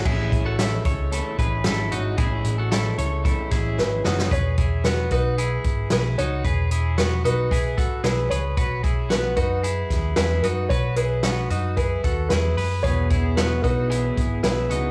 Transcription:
<<
  \new Staff \with { instrumentName = "Upright piano" } { \time 4/4 \key e \major \tempo 4 = 113 r1 | r2. b'4 | cis''4 b'8 b'4. b'8 cis''8~ | cis''4 b'8 b'4. b'8 cis''8~ |
cis''4 b'8 b'4. b'8 b'8 | cis''8 b'4. b'4 b'4 | cis''4 b'8 b'4. b'4 | }
  \new Staff \with { instrumentName = "Clean electric guitar" } { \time 4/4 \key e \major <e' gis'>8. <fis' a'>16 <e' a'>8 <a' cis''>8 <e' a'>8 <gis' b'>8 <e' a'>8 <dis' fis'>8 | <e' gis'>8. <fis' a'>16 <e' a'>8 <a' cis''>8 <e' a'>8 <e' gis'>4 <dis' fis'>8 | <gis' b'>8 <e' gis'>8 <b fis'>8 <dis' fis'>8 <e' gis'>4 <e' gis'>8 <dis' fis'>8 | <gis' b'>8 <e' gis'>8 <b fis'>8 <dis' fis'>8 <e' gis'>8 <fis' a'>8 <e' gis'>8 <gis' b'>8 |
<fis' b'>8 <e' gis'>8 <b fis'>8 <dis' fis'>8 <e' gis'>4 <e' gis'>8 <dis' fis'>8 | <fis' b'>8 <e' gis'>8 <b fis'>8 <dis' fis'>8 <e' gis'>8 <fis' a'>8 <e' gis'>8 <gis' b'>8 | <gis' b'>8 <e' gis'>8 <b fis'>8 <dis' fis'>8 <e' gis'>4 <e' gis'>8 <dis' fis'>8 | }
  \new Staff \with { instrumentName = "Clean electric guitar" } { \time 4/4 \key e \major <a, e gis cis' e'>8 <gis cis' e'>8 <e gis cis' e'>8 <gis cis' e'>8 <a, e gis cis' e'>8 <gis cis' e'>8 <e gis cis' e'>8 <gis cis' e'>8 | <a, e gis cis' e'>8 <gis cis' e'>8 <e gis cis' e'>8 <gis cis' e'>8 <a, e gis cis' e'>8 <gis cis' e'>8 <e gis cis' e'>8 <gis cis' e'>8 | r1 | r1 |
r1 | r1 | <e fis b e' gis'>8 <b e' gis'>8 <fis b e' gis'>8 <b e' gis'>8 <e fis b e' gis'>8 <b e' gis'>8 <fis b e' gis'>8 <b e' gis'>8 | }
  \new Staff \with { instrumentName = "Picked electric bass" } { \clef bass \time 4/4 \key e \major a,,8 a,,4 cis,8. r16 a,,8 gis,,8 gis,,8 | a,,8 a,,4 cis,8. r16 a,,8 gis,,8 fis,,8 | e,,4. b,,4 gis,,8 b,,8 cis,8 | e,,4. b,,4 gis,,8 b,,8 cis,8 |
b,,4. fis,4 dis,8 e,8 fis,8 | b,,4. fis,4 dis,8 e,8 fis,8 | e,,4. b,,4 gis,,8 b,,8 cis,8 | }
  \new DrumStaff \with { instrumentName = "Drums" } \drummode { \time 4/4 <cymc bd>8 <hh bd>8 <hh sn>8 <hh bd>8 hh8 <hh bd>8 <hh sn>8 hh8 | <hh bd>8 hh8 <hh sn>8 hh8 <hh bd>8 <hh bd sn>8 sn8 sn16 sn16 | <hh bd>8 <hh bd>8 <hh sn>8 <hh bd>8 hh8 <hh bd>8 <hh sn>8 hh8 | <hh bd>8 hh8 <hh sn>8 hh8 <hh bd>8 <hh bd>8 <hh sn>8 hh8 |
<hh bd>8 <hh bd>8 <hh sn>8 <hh bd>8 hh8 <hh bd sn>8 <hh sn>8 hh8 | <hh bd>8 hh8 <hh sn>8 hh8 <hh bd>8 <hh bd>8 <hh sn>8 hho8 | <hh bd>8 <hh bd>8 <hh sn>8 <hh bd>8 hh8 <hh bd>8 <hh sn>8 hh8 | }
>>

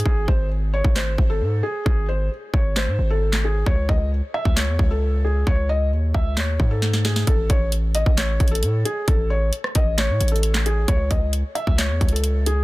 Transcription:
<<
  \new Staff \with { instrumentName = "Felt piano" } { \time 4/4 \key a \lydian \tempo 4 = 133 gis'8 bis'8 r8 cis''8 bis'8. a'8. gis'8 | gis'8 bis'8 r8 cis''8 bis'8. a'8. gis'8 | cis''8 dis''8 r8 e''8 cis''8. a'8. gis'8 | cis''8 dis''8 r8 e''8 cis''8. a'8. gis'8 |
a'8 cis''8 r8 dis''8 cis''8. a'8. gis'8 | a'8 cis''8 r8 dis''8 cis''8. a'8. gis'8 | cis''8 dis''8 r8 e''8 cis''8. a'8. gis'8 | }
  \new Staff \with { instrumentName = "808-style bass" } { \clef bass \time 4/4 \key a \lydian gis,,8 gis,,4~ gis,,16 gis,,8. gis,,8 gis,8 r8 | gis,,4 r8 gis,,8. gis,16 gis,,4. | cis,8 cis,8. r8 cis,8 e,16 cis,4. | cis,4 dis,8 cis,8 dis,8 gis,4. |
a,,8 a,,4~ a,,16 a,,8. a,,8 a,8 r8 | a,,4 r8 a,,8. a,16 a,,4. | cis,8 cis,8. r8 cis,8 e,16 cis,4. | }
  \new DrumStaff \with { instrumentName = "Drums" } \drummode { \time 4/4 bd8 bd8 r8. bd16 <hc sn>8 bd8 r4 | bd4 r8 bd8 <hc sn>4 r16 <hc sn>8. | bd8 bd8 r8. bd16 <hc sn>8 bd8 r4 | bd4 r8 bd8 <hc sn>8 bd8 sn16 sn16 sn16 sn16 |
<hh bd>8 <hh bd>8 hh8 hh16 bd16 \tuplet 3/2 { <hc hh sn>16 r16 r16 <hh bd>16 hh16 hh16 } hh8 hh8 | <hh bd>4 hh16 ss16 <hh bd>8 \tuplet 3/2 { <hc hh sn>16 r16 r16 hh16 hh16 hh16 } hh16 <hc sn>16 hh8 | <hh bd>8 <hh bd>8 hh8 hh16 bd16 \tuplet 3/2 { <hc hh sn>16 r16 r16 <hh bd>16 hh16 hh16 } hh8 hh8 | }
>>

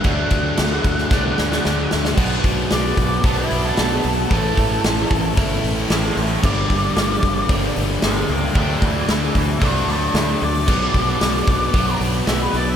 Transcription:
<<
  \new Staff \with { instrumentName = "Lead electric guitar" } { \time 4/4 \key b \phrygian \tempo 4 = 113 fis''2.~ fis''8 r8 | r4 d''4 a'16 e'8 a'4~ a'16 | a'2 r4 <e'' g''>8 <cis'' e''>8 | d''2 r4 <e'' g''>8 <e'' g''>8 |
<e'' g''>8 <b' e''>8 <b' e''>8 <b' e''>8 <b' d''>8 <b' d''>8 <b' d''>8 d''8~ | d''2~ d''8 r8 e''16 b'16 d''16 e''16 | }
  \new Staff \with { instrumentName = "Overdriven electric guitar" } { \clef bass \time 4/4 \key b \phrygian <d fis a d'>2 <d fis a d'>2 | <b, fis b d'>2 <b, fis b d'>2 | <a, e a cis' e'>2 <a, e a cis' e'>2 | <g, d g bes d'>2 <g, d g bes d'>2 |
<d fis a d'>2 <d fis a d'>2 | <b, fis b d'>2 <b, fis b d'>2 | }
  \new Staff \with { instrumentName = "Overdriven electric guitar" } { \clef bass \time 4/4 \key b \phrygian <d a d'>2 <d a d'>2 | <b, fis b>2 <b, fis b>2 | <a, e a>2 <a, e a>2 | <g, d g>2 <g, d g>2 |
<d a d'>2 <d a d'>2 | <b, fis b>2 <b, fis b>2 | }
  \new Staff \with { instrumentName = "Fingered electric bass" } { \clef bass \time 4/4 \key b \phrygian d,8 d,8 d,8 d,8 c,8 d,8 d,8 d,8 | b,,8 b,,8 b,,8 b,,8 b,,8 b,,8 b,,8 b,,8 | a,,8 a,,8 a,,8 a,,8 g,,8 a,,8 a,,8 a,,8 | g,,8 g,,8 g,,8 g,,8 g,,8 g,,8 g,,8 cis,8 |
d,8 d,8 d,8 d,8 c,8 d,8 d,8 d,8 | b,,8 b,,8 b,,8 b,,8 b,,8 b,,8 b,,8 b,,8 | }
  \new DrumStaff \with { instrumentName = "Drums" } \drummode { \time 4/4 <cymc bd>8 <cymc bd>8 <cymc sn>8 <cymc bd>16 sn16 <bd sn>8 sn16 sn16 sn8 sn16 sn16 | <cymc bd>8 <hho bd>8 <hho sn>8 <hho bd>8 <hho bd>8 hho8 <hho sn>8 hho8 | <hho bd>8 <hho bd>8 <hho sn>8 <hho bd>8 <hho bd>8 hho8 <hho sn>8 hho8 | <cymc bd>8 <hho bd>8 <hho sn>8 <hho bd>8 <hho bd>8 hho8 <hho sn>8 hho8 |
<hho bd>8 <hho bd>8 <hho sn>8 <hho bd>8 <hho bd>8 hho8 <hho sn>8 hho8 | <cymc bd>8 <hho bd>8 <hho sn>8 <hho bd>8 <hho bd>8 hho8 <hho sn>8 hho8 | }
>>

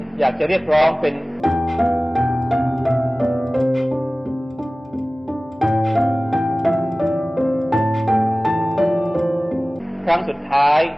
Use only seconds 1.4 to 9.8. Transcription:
<<
  \new Staff \with { instrumentName = "Felt piano" } { \time 6/8 \key a \minor \tempo 4. = 57 g''8 f''8 g''8 f''8 e''8 d''8 | c''4. r4. | g''8 f''8 g''8 e''8 d''8 c''8 | a''8 g''8 a''8 d''8 c''4 | }
  \new Staff \with { instrumentName = "Felt piano" } { \clef bass \time 6/8 \key a \minor e,8 b8 b,8 c8 b,8 b8 | c8 d'8 c'8 d'8 c'8 d'8 | a,8 c'8 e8 f8 e8 c'8 | a,8 a8 e8 f8 e8 c'8 | }
>>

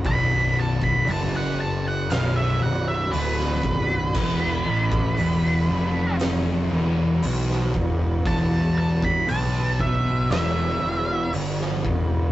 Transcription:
<<
  \new Staff \with { instrumentName = "Lead electric guitar" } { \time 4/4 \key e \dorian \tempo 4 = 58 b''8 a''16 b''16 a''16 fis''16 a''16 fis''16 eis''16 e''16 fis''16 e''16 b'4~ | b'2 r2 | a''8 a''16 b''16 a''8 e''8 e''4 r4 | }
  \new Staff \with { instrumentName = "String machine" } { \time 4/4 \key e \dorian << { <b d''>1 | e1~ | e1 | } \\ { fis'1~ | fis'1~ | fis'1 | } >> }
  \new Staff \with { instrumentName = "Distorted electric guitar" } { \clef bass \time 4/4 \key e \dorian b,,4 fis,4 b,,8 b,,8 d,8 b,,8 | e,8 a,8 e,8 eis,4 e,8 b,8 e,8 | e,4 b,4 e,8 e,8 g,8 e,8 | }
  \new Staff \with { instrumentName = "Distorted electric guitar" } { \clef bass \time 4/4 \key e \dorian b,,4 fis,4 b,,8 b,,8 d,8 b,,8 | e,8 a,8 e,8 eis,4 e,8 b,8 e,8 | e,4 b,4 e,8 e,8 g,8 e,8 | }
  \new Staff \with { instrumentName = "Picked electric bass" } { \clef bass \time 4/4 \key e \dorian b,,,4 fis,,4 b,,,8 b,,,8 d,,8 b,,,8 | e,,8 a,,8 e,,8 eis,,4 e,,8 b,,8 e,,8 | e,,4 b,,4 e,,8 e,,8 g,,8 e,,8 | }
  \new DrumStaff \with { instrumentName = "Drums" } \drummode { \time 4/4 <hho bd>8. bd16 hho4 <hho sn>4 hho16 sn16 bd8 | <cymc bd>8. bd16 hho4 <hho sn>4 hho16 sn16 bd8 | <hho bd>8. bd16 hho8 bd8 <hho sn>4 hho16 sn16 bd8 | }
>>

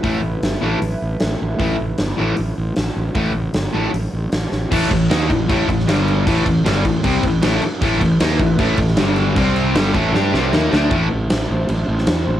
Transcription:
<<
  \new Staff \with { instrumentName = "Analog synth pad" } { \time 4/4 \key a \minor \tempo 4 = 155 <a e' b'>1~ | <a e' b'>1~ | <a e' b'>1 | r1 |
r1 | <a e' b'>2. r4 | r4 <a e' b'>2. | <e' c'' a''>1 | }
  \new Staff \with { instrumentName = "Distorted electric guitar" } { \clef bass \time 4/4 \key a \minor <a, e a>8 r4 <a, e a>8 r2 | <a, e a>8 r4 <a, e a>8 r2 | <a, e a>8 r4 <a, e a>8 r2 | <a, e a>8 <a, e>8 <dis bes dis'>8 <a, e>8 <a, e a>8 <a, e>8 <g, d g>4 |
<a, e a>8 <a, e>8 <g, d g>8 <a, e>8 <c g c'>8 <a, e>8 <a, e a>8 r8 | <a, e a>8 <a, e>8 <dis bes dis'>8 <a, e>8 <a, e a>8 <a, e>8 <g, d g>4 | <c g c'>4 <g, d g>8 <a, e a>8 <g d' g'>8 <c g c'>8 <dis bes dis'>8 <d a d'>8 | <a, e a>8 r2. r8 | }
  \new Staff \with { instrumentName = "Distorted electric guitar" } { \clef bass \time 4/4 \key a \minor r1 | r1 | r1 | <a, e a>8 <a, e>8 <dis bes dis'>8 <a, e>8 <a, e a>8 <a, e>8 <g, d g>4 |
<a, e a>8 <a, e>8 <g, d g>8 <a, e>8 <c g c'>8 <a, e>8 <a, e a>8 r8 | <a, e a>8 <a, e>8 <dis bes dis'>8 <a, e>8 <a, e a>8 <a, e>8 <g, d g>4 | <c g c'>4 <g, d g>8 <a, e a>8 <g d' g'>8 <c g c'>8 <dis bes dis'>8 <d a d'>8 | r1 | }
  \new Staff \with { instrumentName = "Overdriven electric guitar" } { \clef bass \time 4/4 \key a \minor <a, e a>8 r4 <a, e a>8 r2 | <a, e a>8 r4 <a, e a>8 r2 | <a, e a>8 r4 <a, e a>8 r2 | <a, e a>8 <a, e>8 <dis bes dis'>8 <a, e>8 <a, e a>8 <a, e>8 <g, d g>4 |
<a, e a>8 <a, e>8 <g, d g>8 <a, e>8 <c g c'>8 <a, e>8 <a, e a>8 r8 | <a, e a>8 <a, e>8 <dis bes dis'>8 <a, e>8 <a, e a>8 <a, e>8 <g, d g>4 | <c g c'>4 <g, d g>8 <a, e a>8 <g d' g'>8 <c g c'>8 <dis bes dis'>8 <d a d'>8 | <a, e a>8 r2. r8 | }
  \new Staff \with { instrumentName = "Fingered electric bass" } { \clef bass \time 4/4 \key a \minor a,,8 a,,8 g,,8 a,,8 a,,8 a,,8 a,,8 a,,8 | a,,8 a,,8 g,,8 a,,8 a,,8 a,,8 a,,8 a,,8 | a,,8 a,,8 g,,8 a,,8 a,,8 a,,8 a,,8 a,,8 | a,,8 a,,8 dis,8 a,,8 a,,8 a,,8 g,,4 |
a,,8 a,,8 g,,8 a,,8 c,8 a,,8 a,,8 r8 | a,,8 a,,8 dis,8 a,,8 a,,8 a,,8 g,,4 | c,4 g,,8 a,,8 g,8 c,8 dis,8 d,8 | a,,8 a,,8 a,,8 a,,8 a,,8 a,,8 e,8 a,,8 | }
  \new DrumStaff \with { instrumentName = "Drums" } \drummode { \time 4/4 <hho bd>4 <hho sn>4 hho4 <hho sn>4 | <hho bd>4 <hho sn>4 hho4 <hho sn>4 | <hho bd>4 <hho sn>4 hho4 <hho sn>8 sn8 | <cymc bd>8 <cymc bd>8 <cymc sn>8 <cymc bd>8 <cymc bd>8 <cymc bd>16 sn16 <cymc sn>8 cymc8 |
<cymc bd>8 <cymc bd>8 <cymc sn>8 <cymc bd>8 <cymc bd>8 <cymc bd>8 <cymc sn>8 cymc8 | <cymc bd>8 <cymc bd>8 <cymc sn>8 <cymc bd>8 <cymc bd>8 <cymc bd>16 sn16 <cymc sn>8 cymc8 | <cymc bd>8 cymc8 <cymc sn>8 <cymc bd>8 sn8 sn8 sn8 sn8 | <cymc bd>4 <cymc sn>4 cymc8. sn16 <cymc sn>4 | }
>>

